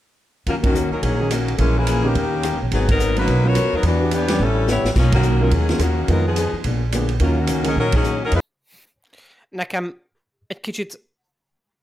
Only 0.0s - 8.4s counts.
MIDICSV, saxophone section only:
0, 0, Header, 1, 2, 480
1, 0, Start_track
1, 0, Key_signature, -6, "minor"
1, 0, Tempo, 280899
1, 793, Time_signature, 4, 2, 24, 8
1, 14361, End_track
2, 0, Start_track
2, 0, Title_t, "Saxophone section"
2, 0, Program_c, 0, 65
2, 813, Note_on_c, 0, 58, 63
2, 813, Note_on_c, 0, 61, 63
2, 814, Note_on_c, 0, 54, 58
2, 817, Note_on_c, 0, 65, 69
2, 939, Note_off_c, 0, 58, 0
2, 939, Note_off_c, 0, 61, 0
2, 940, Note_off_c, 0, 54, 0
2, 943, Note_off_c, 0, 65, 0
2, 1092, Note_on_c, 0, 58, 65
2, 1095, Note_on_c, 0, 66, 76
2, 1096, Note_on_c, 0, 51, 68
2, 1101, Note_on_c, 0, 61, 64
2, 1536, Note_off_c, 0, 58, 0
2, 1537, Note_off_c, 0, 51, 0
2, 1537, Note_off_c, 0, 61, 0
2, 1537, Note_off_c, 0, 66, 0
2, 1558, Note_on_c, 0, 61, 64
2, 1560, Note_on_c, 0, 63, 63
2, 1564, Note_on_c, 0, 70, 71
2, 1567, Note_on_c, 0, 54, 63
2, 1718, Note_off_c, 0, 61, 0
2, 1726, Note_off_c, 0, 54, 0
2, 1738, Note_on_c, 0, 61, 67
2, 1739, Note_off_c, 0, 63, 0
2, 1741, Note_off_c, 0, 70, 0
2, 1747, Note_on_c, 0, 54, 65
2, 1752, Note_on_c, 0, 68, 79
2, 1758, Note_on_c, 0, 63, 67
2, 2227, Note_off_c, 0, 61, 0
2, 2232, Note_off_c, 0, 54, 0
2, 2234, Note_off_c, 0, 68, 0
2, 2237, Note_off_c, 0, 63, 0
2, 2244, Note_on_c, 0, 66, 68
2, 2246, Note_on_c, 0, 51, 61
2, 2247, Note_on_c, 0, 58, 60
2, 2247, Note_on_c, 0, 61, 64
2, 2643, Note_off_c, 0, 66, 0
2, 2644, Note_off_c, 0, 51, 0
2, 2645, Note_off_c, 0, 58, 0
2, 2645, Note_off_c, 0, 61, 0
2, 2671, Note_on_c, 0, 69, 59
2, 2718, Note_off_c, 0, 69, 0
2, 2722, Note_on_c, 0, 61, 68
2, 2724, Note_on_c, 0, 56, 68
2, 2724, Note_on_c, 0, 64, 68
2, 2732, Note_on_c, 0, 70, 79
2, 3001, Note_off_c, 0, 61, 0
2, 3011, Note_off_c, 0, 56, 0
2, 3011, Note_off_c, 0, 64, 0
2, 3015, Note_off_c, 0, 70, 0
2, 3021, Note_on_c, 0, 61, 70
2, 3026, Note_on_c, 0, 58, 76
2, 3029, Note_on_c, 0, 52, 77
2, 3029, Note_on_c, 0, 68, 88
2, 3495, Note_off_c, 0, 61, 0
2, 3498, Note_off_c, 0, 58, 0
2, 3499, Note_off_c, 0, 52, 0
2, 3499, Note_off_c, 0, 68, 0
2, 3515, Note_on_c, 0, 58, 72
2, 3522, Note_on_c, 0, 51, 69
2, 3527, Note_on_c, 0, 67, 83
2, 3535, Note_on_c, 0, 61, 70
2, 4463, Note_off_c, 0, 58, 0
2, 4466, Note_off_c, 0, 51, 0
2, 4469, Note_off_c, 0, 67, 0
2, 4473, Note_off_c, 0, 61, 0
2, 4655, Note_on_c, 0, 68, 85
2, 4658, Note_on_c, 0, 59, 70
2, 4662, Note_on_c, 0, 63, 72
2, 4671, Note_on_c, 0, 54, 72
2, 4918, Note_off_c, 0, 68, 0
2, 4920, Note_off_c, 0, 59, 0
2, 4922, Note_off_c, 0, 63, 0
2, 4927, Note_off_c, 0, 54, 0
2, 4972, Note_on_c, 0, 54, 79
2, 4979, Note_on_c, 0, 70, 98
2, 4980, Note_on_c, 0, 59, 79
2, 4983, Note_on_c, 0, 63, 77
2, 5432, Note_off_c, 0, 54, 0
2, 5435, Note_off_c, 0, 70, 0
2, 5436, Note_off_c, 0, 59, 0
2, 5437, Note_off_c, 0, 63, 0
2, 5454, Note_on_c, 0, 71, 89
2, 5459, Note_on_c, 0, 54, 77
2, 5464, Note_on_c, 0, 58, 76
2, 5467, Note_on_c, 0, 63, 80
2, 5880, Note_off_c, 0, 71, 0
2, 5883, Note_off_c, 0, 54, 0
2, 5886, Note_off_c, 0, 58, 0
2, 5888, Note_off_c, 0, 63, 0
2, 5928, Note_on_c, 0, 73, 95
2, 5934, Note_on_c, 0, 70, 81
2, 5936, Note_on_c, 0, 66, 83
2, 5938, Note_on_c, 0, 59, 85
2, 6378, Note_off_c, 0, 59, 0
2, 6390, Note_off_c, 0, 73, 0
2, 6393, Note_off_c, 0, 70, 0
2, 6394, Note_off_c, 0, 66, 0
2, 6399, Note_on_c, 0, 59, 75
2, 6401, Note_on_c, 0, 54, 75
2, 6410, Note_on_c, 0, 63, 77
2, 6414, Note_on_c, 0, 70, 83
2, 6568, Note_off_c, 0, 59, 0
2, 6576, Note_off_c, 0, 54, 0
2, 6580, Note_off_c, 0, 63, 0
2, 6582, Note_off_c, 0, 70, 0
2, 6586, Note_on_c, 0, 62, 74
2, 6588, Note_on_c, 0, 59, 70
2, 6588, Note_on_c, 0, 66, 82
2, 6594, Note_on_c, 0, 52, 68
2, 7021, Note_off_c, 0, 62, 0
2, 7022, Note_off_c, 0, 59, 0
2, 7022, Note_off_c, 0, 66, 0
2, 7025, Note_off_c, 0, 52, 0
2, 7052, Note_on_c, 0, 62, 73
2, 7059, Note_on_c, 0, 67, 80
2, 7061, Note_on_c, 0, 52, 68
2, 7072, Note_on_c, 0, 59, 74
2, 7526, Note_off_c, 0, 62, 0
2, 7530, Note_off_c, 0, 67, 0
2, 7531, Note_off_c, 0, 52, 0
2, 7536, Note_off_c, 0, 59, 0
2, 7549, Note_on_c, 0, 64, 71
2, 7554, Note_on_c, 0, 69, 85
2, 7558, Note_on_c, 0, 55, 76
2, 7559, Note_on_c, 0, 61, 71
2, 8015, Note_off_c, 0, 64, 0
2, 8017, Note_off_c, 0, 69, 0
2, 8019, Note_off_c, 0, 55, 0
2, 8020, Note_off_c, 0, 61, 0
2, 8039, Note_on_c, 0, 73, 83
2, 8041, Note_on_c, 0, 64, 69
2, 8042, Note_on_c, 0, 59, 68
2, 8049, Note_on_c, 0, 67, 68
2, 8379, Note_off_c, 0, 73, 0
2, 8380, Note_off_c, 0, 64, 0
2, 8381, Note_off_c, 0, 59, 0
2, 8385, Note_off_c, 0, 67, 0
2, 8497, Note_on_c, 0, 63, 59
2, 8502, Note_on_c, 0, 58, 64
2, 8505, Note_on_c, 0, 65, 72
2, 8513, Note_on_c, 0, 61, 66
2, 8759, Note_off_c, 0, 63, 0
2, 8762, Note_off_c, 0, 58, 0
2, 8764, Note_off_c, 0, 61, 0
2, 8764, Note_off_c, 0, 65, 0
2, 8782, Note_on_c, 0, 51, 72
2, 8782, Note_on_c, 0, 58, 68
2, 8784, Note_on_c, 0, 61, 66
2, 8790, Note_on_c, 0, 66, 75
2, 9223, Note_off_c, 0, 51, 0
2, 9223, Note_off_c, 0, 58, 0
2, 9224, Note_off_c, 0, 61, 0
2, 9227, Note_off_c, 0, 66, 0
2, 9270, Note_on_c, 0, 63, 65
2, 9273, Note_on_c, 0, 54, 64
2, 9276, Note_on_c, 0, 70, 73
2, 9279, Note_on_c, 0, 61, 64
2, 9418, Note_off_c, 0, 63, 0
2, 9423, Note_off_c, 0, 61, 0
2, 9426, Note_off_c, 0, 54, 0
2, 9438, Note_on_c, 0, 63, 63
2, 9444, Note_on_c, 0, 61, 64
2, 9446, Note_on_c, 0, 54, 66
2, 9450, Note_on_c, 0, 68, 77
2, 9453, Note_off_c, 0, 70, 0
2, 9919, Note_off_c, 0, 63, 0
2, 9921, Note_off_c, 0, 61, 0
2, 9923, Note_off_c, 0, 54, 0
2, 9924, Note_off_c, 0, 68, 0
2, 9934, Note_on_c, 0, 58, 61
2, 9935, Note_on_c, 0, 66, 72
2, 9938, Note_on_c, 0, 51, 61
2, 9945, Note_on_c, 0, 61, 60
2, 10373, Note_off_c, 0, 58, 0
2, 10374, Note_off_c, 0, 66, 0
2, 10375, Note_off_c, 0, 51, 0
2, 10379, Note_off_c, 0, 61, 0
2, 10427, Note_on_c, 0, 54, 67
2, 10431, Note_on_c, 0, 59, 69
2, 10433, Note_on_c, 0, 63, 67
2, 10435, Note_on_c, 0, 70, 79
2, 10687, Note_off_c, 0, 59, 0
2, 10689, Note_off_c, 0, 63, 0
2, 10703, Note_off_c, 0, 54, 0
2, 10703, Note_on_c, 0, 68, 78
2, 10707, Note_off_c, 0, 70, 0
2, 10708, Note_on_c, 0, 59, 66
2, 10709, Note_on_c, 0, 53, 64
2, 10710, Note_on_c, 0, 63, 67
2, 11142, Note_off_c, 0, 68, 0
2, 11145, Note_off_c, 0, 53, 0
2, 11145, Note_off_c, 0, 59, 0
2, 11146, Note_off_c, 0, 63, 0
2, 12333, Note_on_c, 0, 65, 74
2, 12338, Note_on_c, 0, 61, 61
2, 12344, Note_on_c, 0, 58, 59
2, 12345, Note_on_c, 0, 54, 60
2, 12595, Note_off_c, 0, 65, 0
2, 12597, Note_off_c, 0, 61, 0
2, 12601, Note_off_c, 0, 54, 0
2, 12601, Note_off_c, 0, 58, 0
2, 12626, Note_on_c, 0, 58, 66
2, 12629, Note_on_c, 0, 66, 81
2, 12637, Note_on_c, 0, 61, 71
2, 12642, Note_on_c, 0, 51, 68
2, 13087, Note_off_c, 0, 61, 0
2, 13095, Note_off_c, 0, 58, 0
2, 13097, Note_off_c, 0, 66, 0
2, 13101, Note_on_c, 0, 54, 68
2, 13101, Note_on_c, 0, 63, 65
2, 13103, Note_off_c, 0, 51, 0
2, 13108, Note_on_c, 0, 61, 73
2, 13112, Note_on_c, 0, 70, 81
2, 13270, Note_off_c, 0, 54, 0
2, 13270, Note_off_c, 0, 63, 0
2, 13273, Note_off_c, 0, 61, 0
2, 13275, Note_off_c, 0, 70, 0
2, 13292, Note_on_c, 0, 63, 74
2, 13301, Note_on_c, 0, 61, 76
2, 13305, Note_on_c, 0, 54, 77
2, 13310, Note_on_c, 0, 70, 88
2, 13553, Note_off_c, 0, 63, 0
2, 13558, Note_off_c, 0, 61, 0
2, 13560, Note_off_c, 0, 54, 0
2, 13563, Note_off_c, 0, 70, 0
2, 13578, Note_on_c, 0, 61, 77
2, 13582, Note_on_c, 0, 68, 88
2, 13583, Note_on_c, 0, 54, 76
2, 13584, Note_on_c, 0, 63, 78
2, 14017, Note_off_c, 0, 61, 0
2, 14019, Note_off_c, 0, 54, 0
2, 14019, Note_off_c, 0, 68, 0
2, 14020, Note_off_c, 0, 63, 0
2, 14079, Note_on_c, 0, 61, 76
2, 14086, Note_on_c, 0, 63, 79
2, 14090, Note_on_c, 0, 54, 79
2, 14092, Note_on_c, 0, 70, 92
2, 14242, Note_off_c, 0, 63, 0
2, 14250, Note_off_c, 0, 61, 0
2, 14255, Note_off_c, 0, 54, 0
2, 14256, Note_off_c, 0, 70, 0
2, 14263, Note_on_c, 0, 63, 81
2, 14264, Note_on_c, 0, 65, 82
2, 14266, Note_on_c, 0, 71, 94
2, 14274, Note_on_c, 0, 56, 77
2, 14361, Note_off_c, 0, 56, 0
2, 14361, Note_off_c, 0, 63, 0
2, 14361, Note_off_c, 0, 65, 0
2, 14361, Note_off_c, 0, 71, 0
2, 14361, End_track
0, 0, End_of_file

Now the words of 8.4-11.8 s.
Nekem egy kicsit